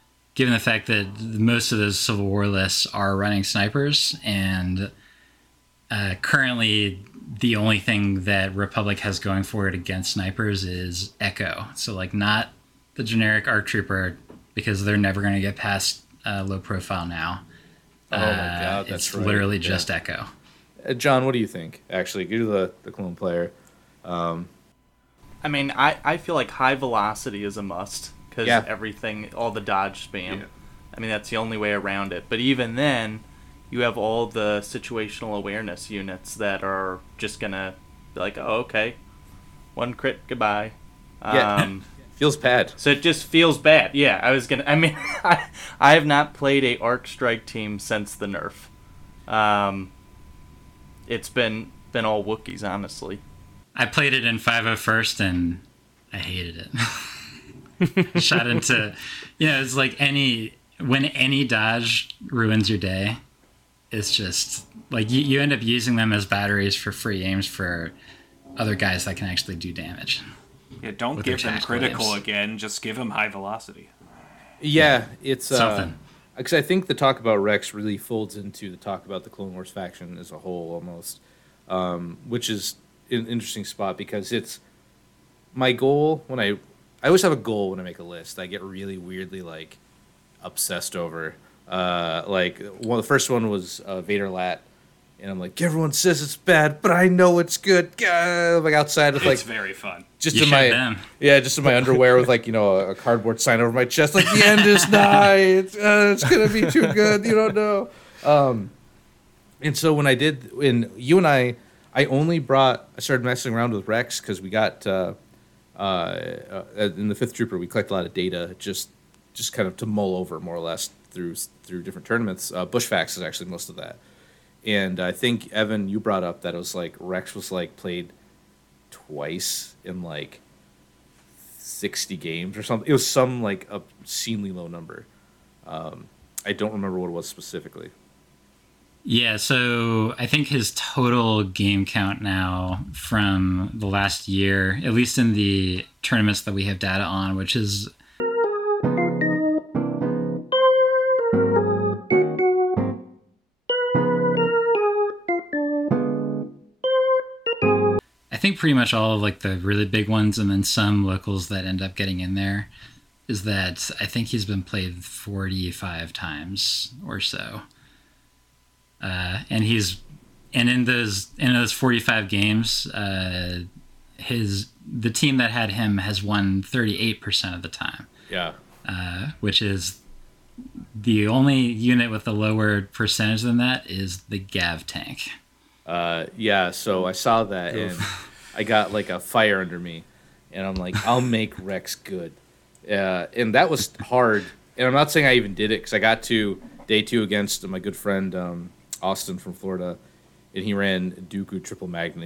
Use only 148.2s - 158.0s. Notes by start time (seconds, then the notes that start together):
Already playing: A#4
148.44 G#4
148.83 C#3 F3 B3 D#4
148.98 F4
149.21 D#4
149.75 C3 E3 A#3 D4
150.01 C#3 F3 B3 D#4
150.52 C5
151.19 A#4
151.33 G#2 F#3 A#3 C4
151.56 G#4
152.11 D#3 A#3 C#4 F#4
152.39 F#4
152.77 G#2 F#3 A#3 C4
153.69 B4
153.95 C#3 F3 B3 D#4
154.37 A#4
154.75 G#4
155.28 F4
155.53 D4
155.91 D3 G#3 B3 F4
156.84 C5
157.46 A#4
157.62 G#2 F#3 A#3 C4 G#4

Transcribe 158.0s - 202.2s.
I think pretty much all of like the really big ones and then some locals that end up getting in there, is that I think he's been played 45 times or so. Uh, and he's and in those in those 45 games, uh, his the team that had him has won 38% of the time Yeah. Uh, which is the only unit with a lower percentage than that is the Gav tank. Uh, yeah, so I saw that and I got like a fire under me, and I'm like, I'll make Rex good. Uh, and that was hard. And I'm not saying I even did it because I got to day two against my good friend um, Austin from Florida, and he ran Dooku triple magnet.